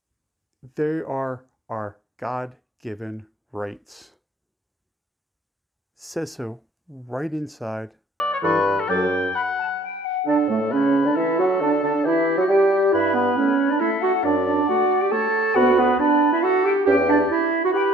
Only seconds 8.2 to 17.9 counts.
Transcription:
8.20 8.32 D5 medium
8.33 8.38 C#5 medium
8.42 8.82 G2 medium
8.42 8.59 E3 soft
8.42 8.59 A4 soft
8.42 8.81 B4 medium
8.42 8.65 C#6 soft
8.80 8.90 A4 medium
8.89 9.27 F#2 soft
8.89 9.05 F#3 soft
8.89 9.05 A4 soft
8.89 9.37 G5 medium
8.89 9.11 D6 soft
9.35 9.81 F#5 soft
9.35 9.41 B5 medium
9.58 9.64 A5 soft
9.82 10.06 G5 soft
10.04 10.27 F#5 soft
10.26 10.50 D3 soft
10.26 10.37 D4 medium
10.26 10.48 D4 medium
10.26 10.73 A4 soft
10.26 10.34 D5 soft
10.49 10.73 A2 soft
10.49 10.74 A3 soft
10.49 10.60 A3 soft
10.49 10.56 A4 soft
10.71 11.06 C#3 soft
10.71 11.08 C#4 medium
10.71 11.07 C#4 soft
10.71 11.17 B4 soft
10.71 11.08 C#5 soft
11.05 11.16 D3 soft
11.05 11.16 D4 soft
11.05 11.18 D4 soft
11.05 11.19 D5 soft
11.16 11.38 E3 medium
11.16 11.40 E4 medium
11.16 11.27 E4 soft
11.16 12.06 A4 soft
11.16 11.38 E5 soft
11.38 11.63 F#3 soft
11.38 11.48 F#4 soft
11.38 11.61 F#4 medium
11.38 11.45 F#5 soft
11.61 11.82 D3 soft
11.61 11.71 D4 medium
11.61 11.68 D5 soft
11.82 12.06 D3 soft
11.82 11.93 D4 medium
11.82 12.08 D4 soft
11.82 11.88 D5 soft
12.05 12.37 E3 soft
12.05 12.40 E4 medium
12.05 12.38 E4 soft
12.05 12.93 G4 soft
12.05 12.38 E5 soft
12.38 12.43 F#3 soft
12.38 12.48 F#4 medium
12.38 12.49 F#4 soft
12.38 12.43 F#5 soft
12.48 12.92 G3 medium
12.48 12.94 G4 medium
12.48 12.93 G4 medium
12.48 12.73 G5 soft
12.93 13.30 G2 soft
12.93 13.16 E4 medium
12.93 13.82 B4 medium
12.93 13.14 E5 soft
13.14 13.39 B3 medium
13.14 13.37 B4 soft
13.37 13.53 A3 soft
13.37 13.70 C#4 medium
13.37 13.71 C#5 soft
13.69 13.76 D4 medium
13.69 13.81 D5 soft
13.80 13.97 A3 soft
13.80 13.90 E4 medium
13.80 14.26 A4 soft
13.80 14.02 E5 medium
14.01 14.12 F#4 medium
14.01 14.24 F#5 medium
14.23 14.61 F#2 soft
14.23 14.35 D4 medium
14.23 14.44 D5 medium
14.23 15.12 D5 medium
14.45 14.68 D4 medium
14.45 14.51 D5 medium
14.66 14.85 A3 soft
14.66 15.03 F#4 medium
14.66 15.01 F#5 medium
15.00 15.13 G4 medium
15.00 15.12 G5 medium
15.11 15.28 A3 soft
15.11 15.57 A4 medium
15.11 15.55 C#5 soft
15.11 15.55 A5 medium
15.54 15.92 D2 medium
15.54 15.71 B3 soft
15.54 15.80 F#4 medium
15.54 15.98 B4 medium
15.54 15.75 F#5 medium
15.76 15.99 B3 medium
15.76 16.00 B4 medium
15.99 16.32 D4 medium
15.99 16.42 B4 medium
15.99 16.31 D5 medium
16.32 16.45 E4 medium
16.32 16.44 E5 medium
16.42 16.66 F#4 medium
16.42 16.74 A4 soft
16.42 16.64 F#5 medium
16.65 16.85 G4 medium
16.65 16.71 G5 medium
16.86 17.23 E2 medium
16.86 17.02 C#4 medium
16.86 16.96 G4 medium
16.86 17.45 G4 medium
16.86 17.11 G5 medium
17.09 17.19 D4 medium
17.09 17.33 D5 medium
17.31 17.63 E4 medium
17.31 17.64 E5 medium
17.64 17.69 F#4 medium
17.64 17.69 F#5 medium
17.73 17.94 G4 medium
17.73 17.94 B4 medium
17.73 17.81 G5 medium

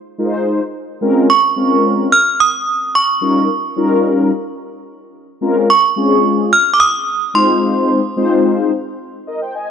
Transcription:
0.18 0.60 G#3 medium
0.18 0.60 D#4 medium
0.18 0.60 F4 medium
0.18 0.26 A#4 medium
0.25 0.64 C5 loud
1.01 1.28 G#3 medium
1.01 1.28 C4 medium
1.01 1.28 C#4 medium
1.01 1.28 F4 medium
1.01 1.29 A#4 medium
1.30 2.08 C#6 medium
1.56 2.11 G#3 medium
1.56 2.11 C4 medium
1.56 2.11 C#4 medium
1.56 2.11 F4 medium
1.56 2.11 A#4 medium
2.12 2.40 F6 loud
2.40 2.91 D#6 loud
2.95 4.00 C#6 medium
3.21 3.48 G3 medium
3.21 3.48 C#4 medium
3.21 3.48 D#4 medium
3.21 3.49 F4 medium
3.21 3.49 A#4 medium
3.76 4.31 G3 medium
3.76 4.31 C#4 medium
3.76 4.31 D#4 medium
3.76 4.31 F4 medium
3.76 4.31 A#4 loud
5.41 5.68 G#3 medium
5.41 5.68 C4 medium
5.41 5.69 C#4 medium
5.41 5.69 F4 medium
5.41 5.69 A#4 medium
5.70 6.48 C#6 loud
5.96 6.51 G#3 medium
5.96 6.51 C4 medium
5.96 6.51 C#4 medium
5.96 6.51 F4 medium
5.96 6.51 G#4 medium
6.53 6.74 F6 loud
6.74 6.79 D6 medium
6.80 7.31 D#6 loud
7.34 8.01 G#3 medium
7.34 8.01 C4 medium
7.34 8.01 D#4 medium
7.34 8.01 F4 medium
7.34 8.01 C5 medium
7.34 8.41 C6 medium
8.16 8.71 G#3 medium
8.16 8.71 C4 medium
8.16 8.71 D#4 medium
8.16 8.71 F4 medium
8.16 8.71 C5 loud
9.27 9.41 A#4 medium
9.27 9.41 D#5 medium
9.42 9.54 C5 medium
9.42 9.54 G5 medium
9.54 9.68 D#5 medium
9.54 9.68 G#5 medium

